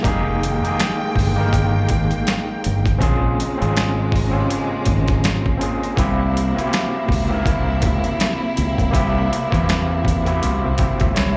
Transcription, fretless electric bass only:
0.05 F1
0.65 muted fretless electric bass stroke
1.17 G1
1.54 G1
1.91 G#1
2.66 G1
3.02 A#1
3.62 G#1
4.88 G#1
5.98 C2
6.58 muted fretless electric bass stroke
7.10 C#2
7.47 C2
7.84 C#2
8.58 C#2
8.95 C2
9.53 E2
10.44 C2
10.66 C2
11.02 C#2
11.18 C2

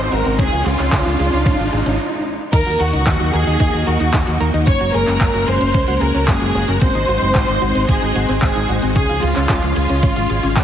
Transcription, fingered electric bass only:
0.12 G#1
0.26 G#1
0.39 C#2
0.52 C#2
0.66 C#2
0.79 C#2
0.92 C#2
1.06 C#2
1.19 C#2
1.33 C#2
1.46 G#1
1.59 G#1
1.73 G#1
1.86 G#1
2.53 D#2
2.66 D#2
2.80 D#2
2.93 C#2
3.07 D#2
3.20 D#2
3.34 D#2
3.47 D#2
3.60 D#2
3.74 D#2
3.87 D#2
4.00 D#2
4.14 D#2
4.27 D#2
4.41 D#2
4.54 D#2
4.67 F#1
4.80 F#1
4.94 F#1
5.07 F#1
5.21 F#1
5.34 F#1
5.47 F#1
5.61 F#1
5.74 C#2
5.88 C#2
6.01 C#2
6.14 C#2
6.28 F#1
6.41 F#1
6.55 F#1
6.68 F#1
6.81 G#1
6.95 G#1
7.08 G#1
7.22 F#1
7.35 G#1
7.48 G#1
7.62 G#1
7.75 G#1
7.89 G#1
8.02 G#1
8.15 G#1
8.29 G#1
8.42 G#1
8.56 G#1
8.69 G#1
8.83 G#1
8.96 C#2
9.09 C#2
9.23 C#2
9.36 C#2
9.49 C#2
9.63 C#2
9.76 C#2
9.90 C#2
10.03 G#1
10.17 G#1
10.30 G#1
10.43 G#1
10.56 C#2

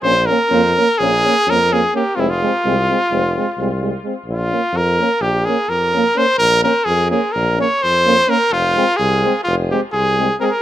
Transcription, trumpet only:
0.02 C5
0.26 A#4
0.98 G#4
1.50 A#4
1.73 G#4
1.96 G4
2.15 F4
2.20 E4
2.30 F4
4.30 F4
4.77 A#4
5.22 G4
5.45 G#4
5.69 A#4
6.17 C5
6.38 A#4
6.64 A#4
6.85 G#4
7.10 G#4
7.32 A#4
7.61 C#5
7.82 C5
8.29 A#4
8.53 F4
8.97 G#4
9.44 F4
9.71 G4
9.93 G#4
10.40 G#4 A#4
10.50 A#4

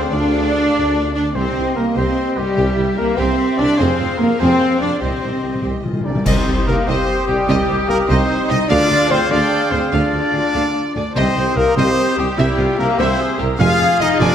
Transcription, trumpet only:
6.05 D5
6.26 C5
6.67 A#4
6.88 C5
7.28 G4
7.90 A#4
8.10 C5
8.50 D#5
8.70 D5
9.12 C5
9.31 D5
9.72 C5
9.93 D5
10.96 D5
11.15 C5
11.57 A#4
11.77 C5
12.19 G4
12.79 A#4
12.99 C5
13.60 F5
14.00 D#5
14.21 D5

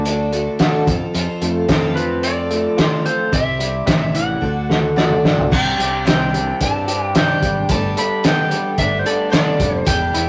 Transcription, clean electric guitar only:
Already playing: D3 A3
0.06 D4
0.33 A3
0.60 F#4
0.87 F2
1.14 F2
1.42 A3
1.68 C4
1.96 F3
2.24 C4
2.51 A3
2.77 F4
3.05 C4
3.32 C3
3.59 G3
3.86 C4
4.14 E3
4.42 D3
4.69 A3
4.97 F#4
5.25 D4
5.52 C3
5.79 G4
6.06 C4
6.33 G3
6.61 D4
6.87 G4
7.15 D4
7.43 G3
7.70 G3
7.97 A4
8.25 B3
8.52 G3
8.80 D4
9.06 A4
9.34 D4
9.60 G3
9.87 E2
10.14 E4

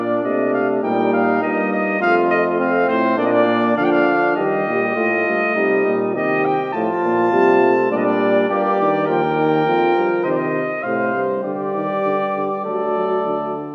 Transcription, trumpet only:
Already playing: D5
0.25 D#5
0.54 F5
0.83 G5
1.13 F5
1.42 D#5
1.72 D#5
2.02 F5
2.30 D#5
2.61 F5
2.89 C5
3.18 D5
3.25 D#5
3.32 D5
3.77 F5
3.84 G5
3.91 F5
4.36 D#5
6.17 D#5
6.45 G5
6.73 A5
7.91 D5
7.97 D#5
8.04 D5
8.50 D5
9.07 G5
10.23 D#5
10.31 D5
10.37 D#5
10.83 F5
11.44 D5
12.65 D5

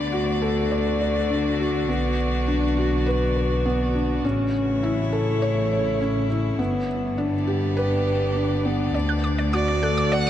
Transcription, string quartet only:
Already playing: D3 A3 B3 D5
0.01 F#4
2.13 B3
4.24 C#3
4.52 C#5
4.68 A3 E4
6.59 D3
6.79 B3
7.34 G4 D5
9.25 A3
9.47 F#4

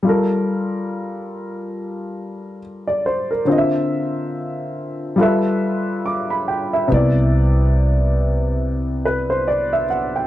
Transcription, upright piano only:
0.03 G3 F4
0.07 A4 A#4
2.87 D5
3.06 C5
3.31 A#4
3.45 D3 C4
3.50 F4 D#5
3.58 E5
5.16 G3 F4 A4
5.21 B4 E5
6.06 D6
6.30 B5
6.48 G5
6.73 E5
6.88 C3 B3
6.92 E4 D5
9.05 B4
9.30 C5
9.48 D5
9.73 E5
9.90 F#5
10.16 G5

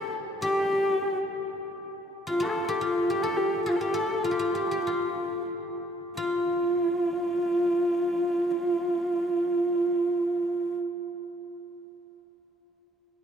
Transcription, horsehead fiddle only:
Already playing: A4
0.42 G4
2.28 F4
2.42 A4
2.65 A4
2.69 G4
2.83 F4
3.10 G4
3.22 A4
3.37 G4
3.65 F4
3.76 A4
3.80 G4
3.94 A4
4.23 F4
4.54 G4
4.70 G4
4.84 F4
6.18 F4

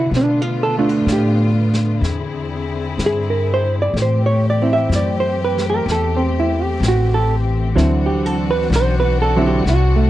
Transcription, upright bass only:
0.11 B2
1.06 A2
2.01 E2
2.98 G2
3.94 A2
4.89 F#2
5.86 E2
6.80 A1
7.76 D2
8.70 B1
9.66 C2

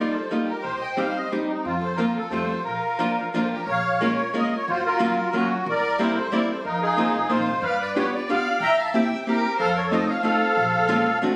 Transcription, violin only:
0.10 A4
0.44 G4
0.59 G4
0.79 D#5
0.93 C5
1.09 C5
1.44 C4
1.61 C4
1.81 A4
1.96 F4
2.14 F4
2.31 A4
2.64 F4
3.35 F4
3.41 A4
3.50 G4
3.67 C#5
4.02 A#4
4.35 A#4
4.53 A#4
4.69 F#4
4.87 F#4
5.35 C#4
5.67 A#4
6.01 G4
6.07 G4
6.15 A4
6.35 A#4
6.53 A4
6.60 A4
6.64 F4
6.83 F4
7.30 F4
7.63 D5
7.82 B4
7.97 G4
8.16 B4
8.30 D5
8.61 G5
8.78 F5
8.95 E5
9.27 G4
9.57 C5
9.76 A#4
9.92 C5
10.10 C#5
10.23 C5

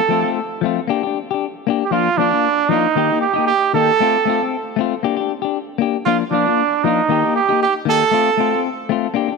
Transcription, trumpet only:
Already playing: A4
1.85 G4
1.92 F4
2.17 D4
2.69 D#4
3.21 G4
3.47 G4
3.74 A4
6.05 F4
6.31 D4
6.83 D#4
7.36 G4
7.63 G4
7.89 A4

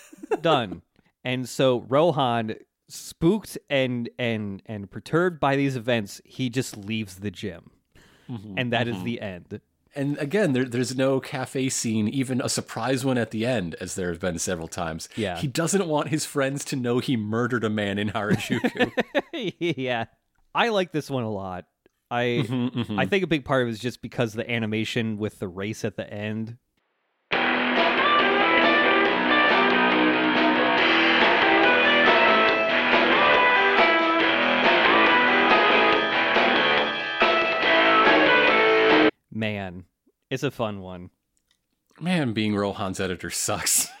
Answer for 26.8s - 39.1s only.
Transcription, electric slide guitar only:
27.99 D5
28.22 G4
28.42 E4
28.64 D5
28.85 G4
29.31 D5
29.54 G4
29.72 D#4
31.43 G4
31.65 B4
31.85 D5
32.05 E5
32.27 E5
33.12 B4 D5
33.32 D4 B4
33.56 B3 G4
33.76 E4
34.86 B4 D5
35.06 D4 B4
35.28 B3 G4
35.50 G#4
37.21 E5
38.06 C#5
38.28 B4
38.49 A4

